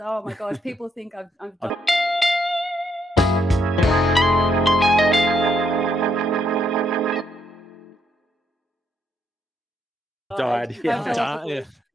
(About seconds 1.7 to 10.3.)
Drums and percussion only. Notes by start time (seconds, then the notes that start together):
3.17 kick, snare, closed hi-hat, tambourine
3.50 kick, closed hi-hat
3.83 kick, crash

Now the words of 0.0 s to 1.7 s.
Oh my gosh, people think I've, I've died.